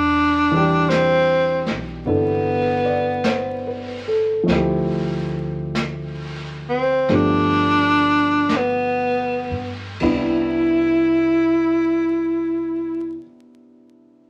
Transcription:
Already playing: E1 D4
0.51 E3 G3
0.56 D4 G4
0.89 C4, brush sweep, snare, hi-hat pedal
1.66 B1, snare
2.04 G1 C3 B3 D4 E4, brush sweep
2.09 A4
2.85 D5
3.24 C5, brush sweep, snare, hi-hat pedal
3.67 B4
4.08 A4
4.43 D2 F3 A3
4.48 C4, brush sweep, snare
4.52 E4 G4
5.75 brush sweep, snare, hi-hat pedal
6.69 C4
7.09 G1 F3 A3 B3 D4 G4, brush sweep, snare
7.15 D4
8.49 brush sweep, snare, hi-hat pedal
8.56 B3
9.51 G2
10.00 C2 C3 G3 B3 D4 E4, kick, crash
10.04 E4

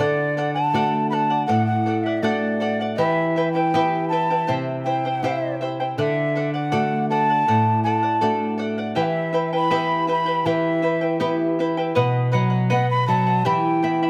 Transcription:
Already playing: D5
0.00 D3 A4 D5 F#5
0.37 A4 D5 F#5
0.54 D5 F#5 A5
0.73 A3 D4 F#4 A4 D5 F#5
1.10 A4 D5 F#5 A5 B5
1.30 D5 F#5
1.47 A2 A4 D5 F#5
1.66 F#5
1.86 A4 D5 F#5
2.03 D5 E5 F#5
2.18 E5
2.22 A3 D4 F#4 A4 D5 F#5
2.60 A4 D5 F#5
2.81 D5 F#5
2.96 E3 E4 G4 B4 E5 G5
3.36 E4 B4 E5 G5
3.53 E4 B4 G5
3.74 B3 E4 G4 B4 E5 G5
4.09 E4 B4 E5 G5 A5
4.30 E4 B4 G5
4.47 C3 E4 G4 C5 E5 G5
4.84 E4 C5 E5 G5
5.05 E4 C5 G5
5.23 C4 E4 G4 C5 E5 G5
5.61 E4 C5 E5 G5
5.80 E4 C5 G5
5.98 D3 A4 D5 E5 F#5
6.35 A4 D5 F#5
6.54 D5 F#5
6.72 A3 D4 F#4 A4 D5 F#5
7.10 A4 D5 F#5 A5
7.30 D5 F#5
7.48 A2 A4 D5 F#5
7.83 A4 D5 F#5 A5
8.03 D5 F#5
8.21 A3 D4 F#4 A4 D5 F#5
8.58 A4 D5 F#5
8.78 D5 F#5
8.95 E3 E4 G4 B4 E5 G5
9.01 E5 F#5
9.33 E4 B4 E5 G5
9.53 E4 B4 G5 B5
9.71 B3 E4 G4 B4 E5 G5
10.07 E4 B4 E5 G5
10.12 B5
10.26 E4 B4 G5
10.45 E3 E4 G4 B4 E5 G5
10.82 E4 B4 E5 G5
11.01 E4 B4 G5
11.20 B3 E4 G4 B4 E5 G5
11.59 E4 B4 E5 G5
11.77 E4 B4 G5
11.95 B2 B4 D#5 F#5
12.32 F#3 B4 D#5 F#5
12.50 D#5 F#5
12.70 B3 B4 D#5 F#5
12.90 B5
13.06 F#3 B4 D#5 F#5 A5
13.27 D#5 F#5
13.45 E3 E4 G4 E5 G5 B5
13.83 B3 E4 E5 G5 B5
14.02 E4 E5 B5

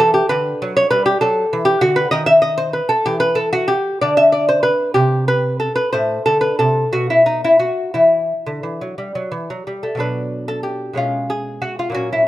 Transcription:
0.00 E3 A4
0.14 G4
0.29 D3 B4
0.62 F#3
0.77 C#5
0.90 G3 B4
1.06 G4
1.21 F#3 A4
1.53 E3
1.65 G4
1.81 D3 F#4
1.96 B4
2.11 D#3 D#5
2.26 E5
2.42 D#5
2.58 C5
2.73 B4
2.89 A4
3.06 E3 G4
3.20 B4
3.35 A4
3.53 F#4
3.68 G4
4.01 D3 D5
4.17 E5
4.32 D5
4.49 C5
4.63 B4
4.94 C3 G4
5.28 B4
5.60 A4
5.76 B4
5.93 A2 C5
6.26 D3 A4
6.41 B4
6.59 C3 A4
6.93 B2 F#4
7.10 E4
7.26 D#4
7.44 E4
7.59 F#4
7.94 E3 E4
8.46 D3
8.63 E3
8.81 F#3
8.98 G3
9.15 F#3
9.32 E3
9.50 F#3
9.67 G3
9.83 A3
9.95 B2 F#3 D4
10.00 B4
10.48 A4
10.63 G4
10.93 B2 G#3 C#4
10.97 F4
11.30 G#4
11.62 F#4
11.79 F4
11.90 A#2 F#3
11.94 C#4 F#4
12.13 E4

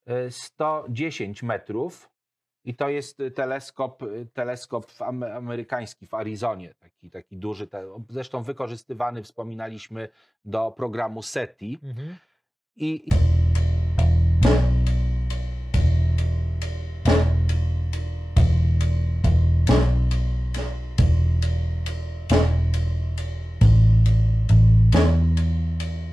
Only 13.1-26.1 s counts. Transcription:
13.11 E1, kick, ride
13.55 ride
13.98 E1, ride
14.41 B1, snare, ride
14.86 ride
15.30 ride
15.74 E1, kick, ride
16.18 ride
16.61 ride
17.05 E1, snare, ride
17.49 ride
17.93 ride
18.37 E1, kick, ride
18.80 ride
19.24 E1, kick, ride
19.67 B1, snare, ride
20.11 ride
20.54 snare, ride
20.98 E1, kick, ride
21.42 ride
21.86 ride
22.29 E1, snare, ride
22.74 ride
23.17 ride
23.61 A1, kick, ride
24.06 ride
24.49 A1, ride
24.92 E2, snare, ride
25.37 ride
25.80 ride

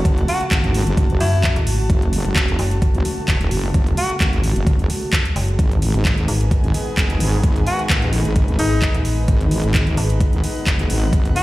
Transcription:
Already playing: C#3 G#3 A3 F#4 A5
0.05 F#1, kick, closed hi-hat
0.18 closed hi-hat
0.28 F#4, open hi-hat
0.41 closed hi-hat
0.51 G#1, kick, clap, closed hi-hat
0.64 closed hi-hat
0.74 open hi-hat
0.87 F#1, closed hi-hat
0.97 kick, closed hi-hat
1.10 F#1, closed hi-hat
1.20 F#2 E4, open hi-hat
1.44 kick, clap, closed hi-hat
1.56 G#1, closed hi-hat
1.67 open hi-hat
1.90 F#1, kick, closed hi-hat
2.02 closed hi-hat
2.13 open hi-hat
2.25 F#1, closed hi-hat
2.36 kick, clap, closed hi-hat
2.48 closed hi-hat
2.59 F#1, open hi-hat
2.71 closed hi-hat
2.82 kick, closed hi-hat
2.95 F#1, closed hi-hat
3.05 open hi-hat
3.28 E1, kick, clap, closed hi-hat
3.41 closed hi-hat
3.51 F#1, open hi-hat
3.74 F#1, kick, closed hi-hat
3.87 closed hi-hat
3.97 F#4, open hi-hat
4.10 closed hi-hat
4.20 G#1, kick, clap, closed hi-hat
4.33 closed hi-hat
4.44 open hi-hat
4.56 F#1, closed hi-hat
4.67 kick, closed hi-hat
4.79 closed hi-hat
4.90 open hi-hat
5.13 kick, clap, closed hi-hat
5.25 closed hi-hat
5.36 F#1, open hi-hat
5.48 closed hi-hat
5.59 G#1 D#3 B3 D#4 G#4, kick, closed hi-hat
5.72 closed hi-hat
5.82 open hi-hat
5.95 G#1, closed hi-hat
6.02 B4 G#5, kick, clap, closed hi-hat
6.18 closed hi-hat
6.28 G#1, open hi-hat
6.41 closed hi-hat
6.51 kick, closed hi-hat
6.64 G#1, closed hi-hat
6.74 open hi-hat
6.97 F#1, kick, clap, closed hi-hat
7.10 closed hi-hat
7.20 G#1, open hi-hat
7.43 G#1, kick, closed hi-hat
7.56 closed hi-hat
7.67 F#4, open hi-hat
7.79 closed hi-hat
7.90 A1, kick, clap, closed hi-hat
8.02 closed hi-hat
8.13 open hi-hat
8.25 G#1, closed hi-hat
8.36 kick, closed hi-hat
8.48 G#1, closed hi-hat
8.59 G#1 D#4, open hi-hat
8.82 kick, clap, closed hi-hat
8.94 A1, closed hi-hat
9.05 open hi-hat
9.28 G#1, kick, closed hi-hat
9.41 closed hi-hat
9.51 open hi-hat
9.64 G#1, closed hi-hat
9.74 kick, clap, closed hi-hat
9.87 closed hi-hat
9.97 G#1 F#5, open hi-hat
10.10 closed hi-hat
10.21 kick, closed hi-hat
10.33 G#1, closed hi-hat
10.44 open hi-hat
10.67 F#1, kick, clap, closed hi-hat
10.79 closed hi-hat
10.90 G#1, open hi-hat
11.13 G#1, kick, closed hi-hat
11.25 closed hi-hat
11.36 F#4, open hi-hat

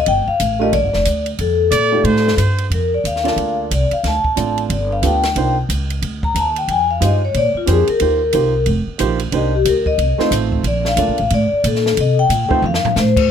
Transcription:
0.06 G1 G5, ride
0.27 F5, muted upright bass stroke
0.40 A1, hi-hat pedal, ride
0.59 A3 D4 F4 G4 A#4 D#5
0.73 A#1 D5, ride
0.83 G1
0.93 F1, snare
1.05 D2, hi-hat pedal, ride
1.26 ride
1.38 F2 A4, ride
1.71 A#2 D5, hi-hat pedal, ride
1.92 A3 D#4 F4 G4 D5
2.04 A2 C5, ride
2.16 snare
2.28 snare
2.37 G2 C5, hi-hat pedal, ride
2.58 ride
2.70 F2 A#4, ride
2.94 D5
3.04 D#2 F5, hi-hat pedal, ride
3.16 snare
3.24 A#3 D4 F4 A4 D5, snare, ride
3.36 D2, ride
3.71 C2 D5, hi-hat pedal, ride
3.91 F5, muted upright bass stroke, ride
4.04 D2, snare, ride
4.08 A5
4.24 muted upright bass stroke, kick
4.36 A1 C4 D4 F4 A4 D5, hi-hat pedal, ride
4.58 ride
4.70 G1 D5, ride
4.92 F5
5.02 D2 B3 D4 F4 G4 A4 G5, hi-hat pedal, ride
5.23 snare, ride
5.36 C2 A#3 D4 D#4 F4 C5, ride
5.69 C#2, hi-hat pedal, ride
5.90 ride
6.02 D2, ride
6.23 A#5, kick
6.35 D#2 A5, hi-hat pedal, ride
6.56 G5, ride
6.68 F2 G#5, ride
6.91 F5
7.00 G2 G#3 D#4 F4 G4 C5, hi-hat pedal, ride
7.05 D#5
7.25 C#5
7.34 A#2 D5, ride
7.55 F4, muted upright bass stroke
7.66 F2 A#3 D4 G4 G#4 C5, hi-hat pedal, ride
7.71 G#4
7.87 A#4, muted upright bass stroke, ride
8.00 D#2 A#3 D#4 F4 G4 C5, ride
8.33 C2 A#3 D#4 F4 G4 C5, hi-hat pedal, ride
8.66 F1, ride
8.87 muted upright bass stroke
8.98 A#1 A#3 D#4 F4 G4 C5, hi-hat pedal, ride
9.19 ride
9.32 C2 A#3 D4 D#4 G4 C5, ride
9.36 D#5
9.55 G4
9.65 D2 A#4, hi-hat pedal, ride
9.86 D#5, kick
9.98 C2, ride
10.18 A3 C4 D#4 F4 C5, muted upright bass stroke, snare
10.31 A1, hi-hat pedal, ride
10.52 kick
10.63 A#1, ride
10.67 D5
10.85 F5, snare
10.97 D2 A#3 D4 F4 A4 D5, hi-hat pedal, ride
11.08 A#1
11.18 A1, ride
11.30 A2 D5, ride
11.52 muted upright bass stroke
11.64 A#2 A4, hi-hat pedal, ride
11.75 snare
11.86 snare
11.97 C3 D#5, ride
12.19 G5
12.29 A#2, hi-hat pedal, ride
12.49 A3 C4 D#4 F4 C5, muted upright bass stroke, kick
12.62 F2 F5, mid tom
12.74 snare
12.84 muted upright bass stroke, floor tom
12.96 A2 C5, snare, hi-hat pedal
13.17 kick, crash

